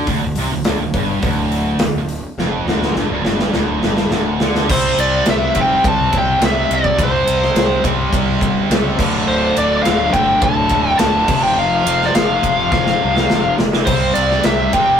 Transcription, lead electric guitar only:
4.71 C5
5.00 D5
5.30 E5
5.61 G5
5.88 A5
6.18 G5
6.45 E5
6.75 D5
7.03 C5
9.28 C5
9.57 D5
9.77 D5
9.83 F5
10.13 G5
10.44 A5
10.99 A5
11.43 G5
11.58 F5
12.05 D5
12.15 F5
12.72 F5
13.85 C5
14.14 D5
14.46 E5
14.73 G5

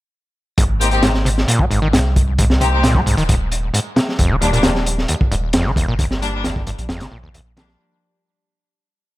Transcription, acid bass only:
0.58 G#2
1.03 G#2
1.25 C3
1.48 A#2
1.59 G#3
1.70 G#2
1.82 D#3
1.93 G#2
2.38 G#2
2.61 C3
2.83 A#2
2.95 G#3
3.06 G#2
3.17 D#3
3.29 G#2
3.74 G#2
3.96 C3
4.19 F2
4.31 D#3
4.42 D#2
4.53 A#2
4.64 D#2
5.09 D#2
5.32 G2
5.54 F2
5.66 D#3
5.77 D#2
5.88 A#2
5.99 D#2
6.44 D#2
6.67 G2
6.89 F2
7.01 D#3
7.12 A#2
7.23 D#2
7.34 D#2
7.57 D#3

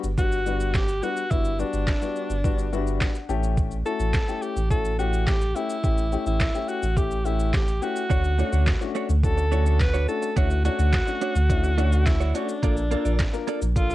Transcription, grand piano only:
0.18 G3 B3 D4 F#4
0.46 G3 B3 D4 F#4
1.03 G3 B3 D4 F#4
1.31 G3 B3 D4 F#4
1.59 G3 B3 D4 F#4
2.02 G3 B3 D4 F#4
2.44 G3 B3 D4 F#4
2.72 G3 B3 D4 F#4 E5
3.01 F#5
3.29 A3 C#4 E4 G4 A5
3.85 A3 C#4 E4 F#4
4.28 A3 C#4 E4 G4
4.70 A3 C#4 E4 F#4
4.99 A3 C#4 E4 G4
5.55 A3 C#4 E4 G4
5.84 A3 C#4 E4 G4
6.12 A3 C#4 E4 G4
6.55 A3 C#4 E4 G4
6.97 A3 C#4 E4 G4
7.25 A3 C#4 E4 G4
7.82 A3 C#4 E4 G4
8.10 A3 C#4 D4 F#4
8.38 A3 C#4 D4 F#4
8.81 A3 C#4 D4 F#4
9.23 A3 C#4 D4 F#4
9.52 A3 C#4 D4 F#4
10.08 A3 C#4 D4 F#4
10.36 A3 C#4 D4 E4
10.65 A3 C#4 D4 F#4
11.07 A3 C#4 D4 F#4
11.50 A3 C#4 D4 E4
11.78 A3 C#4 D4 F#4
12.34 A3 C#4 D4 F#4
12.63 A#3 D4 F4 A4
12.91 A#3 D4 F4 A4
13.33 A#3 D4 F4 A#4
13.76 A#3 D4 F4 A4

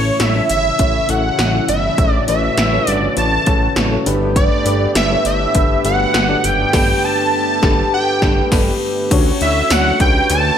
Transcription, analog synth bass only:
Already playing: A1
0.20 A1
0.50 G1
0.79 A1
1.09 A1
1.39 A1
1.69 G1
1.98 A1
2.28 A1
2.58 A1
2.88 G1
3.17 A1
3.47 A1
3.76 A1
4.06 G1
4.66 G1
4.95 G1
5.25 G1
5.55 G1
5.85 G1
6.14 G1
6.44 F#1
6.74 G1
7.63 G1
8.22 G1
8.52 G1
9.11 D2
9.41 D2
9.71 D2
10.00 C#2
10.30 D2

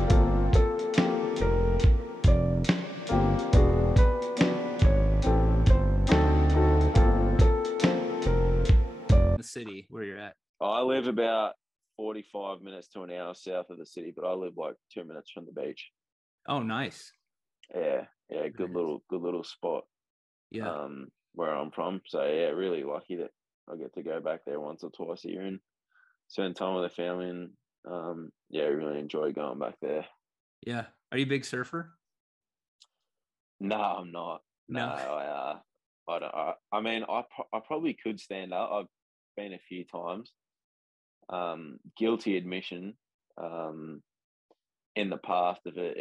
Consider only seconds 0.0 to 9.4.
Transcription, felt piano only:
0.55 A4
1.41 A#4
2.28 D5
3.98 B4
4.84 C#5
5.70 C5
7.41 A4
8.27 A#4
9.12 D5

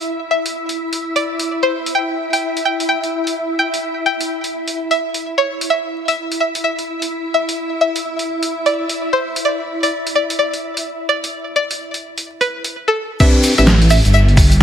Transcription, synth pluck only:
Already playing: E5
0.31 E5
1.16 D5
1.63 C5
1.95 G5
2.33 G5
2.65 G5
2.89 G5
3.59 G5
4.06 G5
4.91 E5
5.38 C#5
5.70 E5
6.08 E5
6.40 E5
6.64 E5
7.34 E5
7.81 E5
8.66 D5
9.13 C5
9.45 D5
9.83 D5
10.15 D5
10.39 D5
11.09 D5
11.56 D5
12.41 B4
12.88 A4
13.20 E5
13.58 E5
13.90 E5
14.14 E5

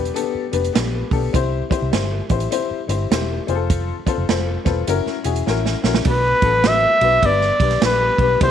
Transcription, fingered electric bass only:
0.35 muted fingered electric bass stroke
0.53 F1
0.75 A#1
1.11 B1
1.34 C2
1.82 C2
1.93 G1
2.30 A1
2.71 muted fingered electric bass stroke
2.89 G1
3.11 E1
3.48 F1
4.18 F1
4.29 F1
4.66 E1
4.88 F#1
5.06 muted fingered electric bass stroke
5.25 E1
5.47 A1
5.84 A#1
6.05 B1
6.42 A1
7.01 B1
7.23 G1
7.60 B1
7.82 A#1
8.19 B1
8.41 C2

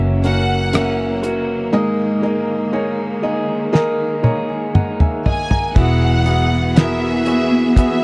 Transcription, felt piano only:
Already playing: A#3 C#4 F#4 C#5 D#5 E5
0.24 A#3 C#4 F#4 A#4
0.73 A#3 C#4 F#4 E5
1.23 A#3 C#4 F#4 C#5
1.73 G#2 A#3 D#4 G#4 D#5
2.22 A#3 D#4 G#4 D#5
2.72 A#3 D#4 G#4 C#5
3.22 A#3 D#4 G#4 D#5
3.73 A#3 D#4 G#4 A#4
4.23 A#3 D#4 G#4 C#5 A#5
4.49 G#5
4.74 F#5
5.00 E5 G#5
5.26 D#5
5.50 A#5
5.75 E3 B3 F#4 G#4 E5
6.25 B3 F#4 G#4 E5
6.76 B3 F#4 G#4 A#4
7.26 B3 F#4 G#4 E5
7.76 B3 F#4 G#4 E5

